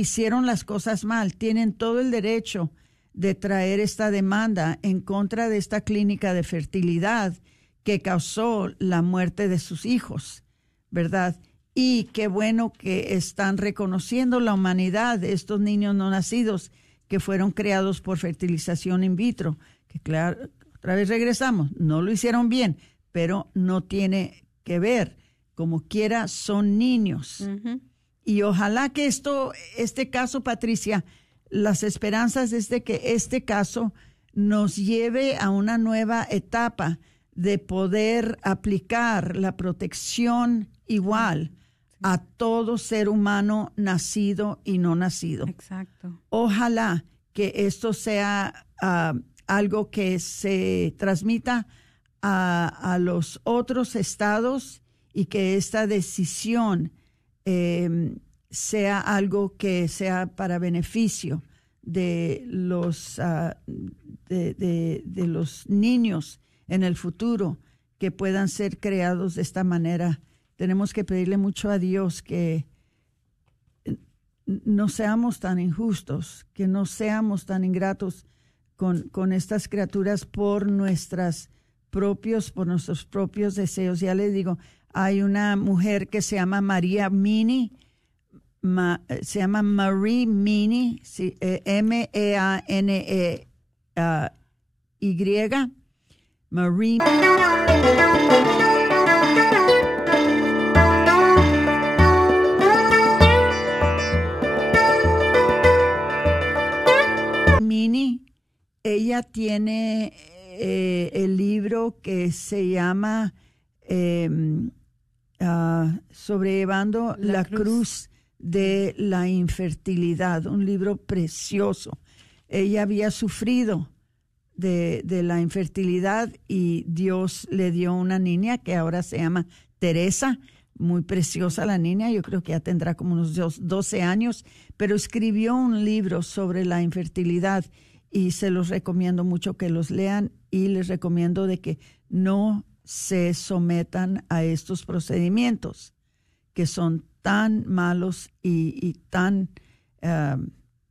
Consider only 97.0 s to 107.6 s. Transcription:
Already playing: D2 A2 D3
97.06 D4, tabla na
97.22 F#4
97.37 D2 E4
97.52 D5
97.67 D4, tabla tin, tabla ge
97.83 B3
97.96 A2 E4, tabla na
98.13 D4, tabla ke
98.29 B3, tabla na
98.44 A3
98.52 D3
98.59 A4
98.75 D5
98.90 F#4, tabla na
99.06 E4
99.11 D3
99.21 D4, tabla na
99.36 A4
99.52 F#4, tabla te
99.67 D2 B4, tabla te
99.82 D5, tabla ke
99.98 tabla te
100.07 E4
100.12 D4, tabla tin
100.25 A2 D5
100.43 D5
100.59 D5
100.75 E4, tabla na, tabla ge
100.82 D3
100.90 D5
101.06 F#4, tabla te
101.21 D5
101.36 D3 D4, tabla tin, tabla ge
101.52 D5
101.67 D5, tabla na
101.82 D5
101.95 D2 F#4, tabla na, tabla ge
102.13 D5
102.29 D5, tabla te
102.44 D5
102.52 A2
102.59 A4, tabla te
102.74 D5, tabla te
102.90 A4, tabla ke
103.06 tabla te
103.10 D3
103.21 B4, tabla na, tabla ge
103.50 D5
103.65 D3 D5
103.81 D5, tabla na, tabla ge
103.98 D5
104.12 D5, tabla ge
104.24 D2
104.42 D5, tabla te
104.57 D5, tabla te
104.74 A4, tabla ke
104.80 A2
104.88 D5, tabla te
105.04 tabla tin, tabla ge
105.20 D5
105.34 D3 B4, tabla na
105.49 D5, tabla ke
105.63 B4, tabla na, tabla ge
105.79 D5
105.93 D3
106.10 D5
106.25 D5, tabla tin, tabla ge
106.41 D5
106.50 D2
106.56 D5, tabla na
106.72 D5
106.86 D5, tabla na
107.02 D5
107.06 A2
107.17 D5
107.33 D5
107.47 B4, tabla tin, tabla ge

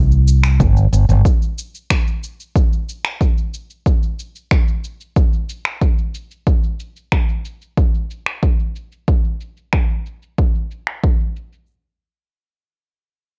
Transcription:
Already playing: C2
0.12 cabasa
0.28 cabasa
0.43 finger snap, cabasa
0.60 G1, kick, cabasa
0.77 cabasa
0.93 G1, cabasa
1.09 G1, cabasa
1.25 kick, cabasa
1.42 cabasa
1.58 cabasa
1.75 cabasa
1.90 finger snap, kick, cabasa
2.07 cabasa
2.23 cabasa
2.40 cabasa
2.56 kick, cabasa
2.73 cabasa
2.89 cabasa
3.05 finger snap, cabasa
3.21 kick, cabasa
3.38 cabasa
3.54 cabasa
3.70 cabasa
3.86 kick, cabasa
4.03 cabasa
4.19 cabasa
4.36 cabasa
4.51 finger snap, kick, cabasa
4.68 cabasa
4.84 cabasa
5.01 cabasa
5.17 kick, cabasa
5.33 cabasa
5.49 cabasa
5.65 finger snap, cabasa
5.82 kick, cabasa
5.99 cabasa
6.15 cabasa
6.31 cabasa
6.47 kick, cabasa
6.64 cabasa
6.80 cabasa
6.96 cabasa
7.12 finger snap, kick, cabasa
7.29 cabasa
7.45 cabasa
7.62 cabasa
7.77 kick, cabasa
7.94 cabasa
8.10 cabasa
8.26 finger snap, cabasa
8.43 kick, cabasa
8.59 cabasa
8.76 cabasa
8.92 cabasa
9.08 kick, cabasa
9.25 cabasa
9.41 cabasa
9.57 cabasa
9.73 finger snap, kick, cabasa
9.90 cabasa
10.06 cabasa
10.22 cabasa
10.38 kick, cabasa
10.55 cabasa
10.71 cabasa
10.87 finger snap, cabasa
11.03 kick, cabasa
11.20 cabasa
11.36 cabasa
11.53 cabasa

